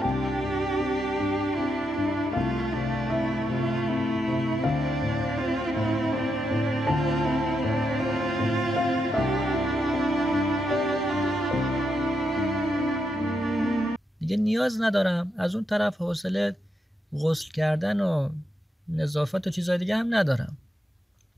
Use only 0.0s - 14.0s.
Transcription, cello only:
X:1
M:3/4
L:1/8
Q:1/4=79
K:Cmix
V:1 name="Cello"
G4 E2 | F D E F E2 | D2 F E D2 | F E D F3 |
G E3 G F | E4 B,2 |]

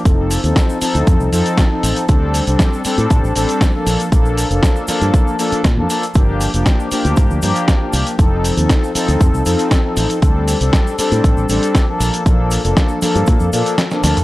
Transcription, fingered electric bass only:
X:1
M:4/4
L:1/16
Q:1/4=118
K:Bb
V:1 name="Fingered electric bass" clef=bass
F,,,2 z E,, z3 D,, F,, C,, F,, z3 A,,, z | D,,2 z C,, z3 A,, A,,, A,,, A,,, z3 B,,, z | B,,,2 z F,,, z3 G,, z4 B,, F,, z2 | G,,,2 z F,,, z3 D,, G,, D,, G,, z3 C,, z |
F,,,2 z E,, z3 D,, F,, C,, F,, z3 A,,, z | D,,2 z C,, z3 A,, A,,, A,,, A,,, z3 B,,, z | B,,,2 z F,,, z3 G,, B,, F,, B,, z3 D,, z |]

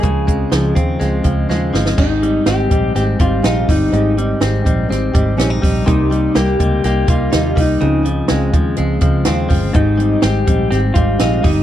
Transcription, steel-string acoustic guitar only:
X:1
M:4/4
L:1/8
Q:1/4=124
K:Ab
V:1 name="Steel-string acoustic guitar"
[D,F,A,CF] [A,CF] [D,F,A,CF] [A,CF] [F,A,CF] [A,CF] [D,F,A,CF] [A,CF] | [A,CEG] [CEG] [A,CEG] [CEG] [A,CEG] [CEG] [A,CEG] [CEG] | [A,CEG] [CEG] [A,CEG] [CEG] [A,CEG] [CEG] [A,CEG] [CEG] | [C,G,B,EG] [B,EG] [C,G,B,EG] [B,EG] [G,B,EG] [B,EG] [C,G,B,EG] [B,EG] |
[D,F,A,CF] [A,CF] [D,F,A,CF] [A,CF] [F,A,CF] [A,CF] [D,F,A,CF] [A,CF] | [A,CEG] [CEG] [A,CEG] [CEG] [A,CEG] [CEG] [A,CEG] [CEG] |]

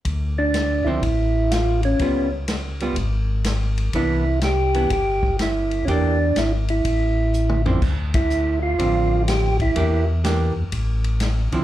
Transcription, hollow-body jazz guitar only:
X:1
M:4/4
L:1/8
Q:"Swing" 1/4=124
K:Dm
V:1 name="Hollow-body jazz guitar"
z3 [D,F,CE] z4 | [G,=B,^E] z2 [G,B,E] z4 | [E,=B,D] z2 [E,B,D] z4 | [E,B,DG] z6 [D,F,CE] |
z4 [D,F,C]3 z | [E,B,DG] z [E,B,DG] z4 [D,F,CE] |]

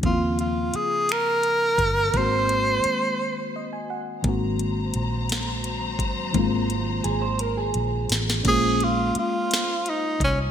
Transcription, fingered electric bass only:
X:1
M:6/8
L:1/8
Q:3/8=57
K:Abmix
V:1 name="Fingered electric bass" clef=bass
E,,2 z3 =G,,, | A,,,2 z4 | A,,,2 B,,,3 =G,,, | A,,,2 A,,,2 B,,, =A,,, |
B,,,2 z3 C,, |]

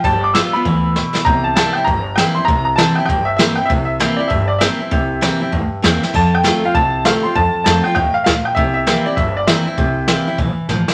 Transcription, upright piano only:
X:1
M:4/4
L:1/8
Q:"Swing" 1/4=198
K:Cmix
V:1 name="Upright piano"
a d' e' =b4- b | b a a g b2 g c' | b b a g g e e g | e e2 d e d e2- |
e6 z2 | a g2 f a2 f c' | a2 a g g f f g | e e2 d e d e2- |
e6 z2 |]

